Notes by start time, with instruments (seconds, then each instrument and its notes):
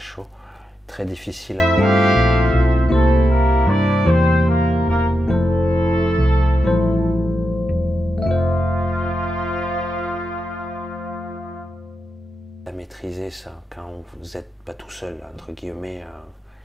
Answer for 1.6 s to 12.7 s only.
Already playing: fingered electric bass F2, tine electric piano A3 C4 E4 F4 C5, horn section E4 A4 C5 E5
1.76 fingered electric bass G2, tine electric piano A3 C4 F4 A4, horn section G4 A4
1.80 horn section C4 F4 C5 E5 F5
2.15 fingered electric bass A#1
2.53 fingered electric bass B1
2.89 fingered electric bass C2, tine electric piano C3 A#3 E4 G4 C5
2.93 horn section A3 E4 A4
3.31 horn section A#3 A#4
3.67 fingered electric bass G2, horn section D4 D5
4.04 fingered electric bass E2, tine electric piano A#3 E4 G4 C5, horn section C4 C5
4.48 horn section A#3 A#4
4.87 fingered electric bass E1, horn section A#3 A#4
5.28 fingered electric bass F1, tine electric piano F3 A3 E4 C5
5.32 horn section A3 C4 E4 A4
6.18 fingered electric bass C2
6.64 fingered electric bass A1, tine electric piano F3 G3 E4 C5
6.70 tine electric piano A3
7.69 fingered electric bass E1
8.18 tine electric piano A3
8.22 fingered electric bass F1, tine electric piano F2 E5
8.27 horn section F3 F4, tine electric piano F4
8.31 tine electric piano C5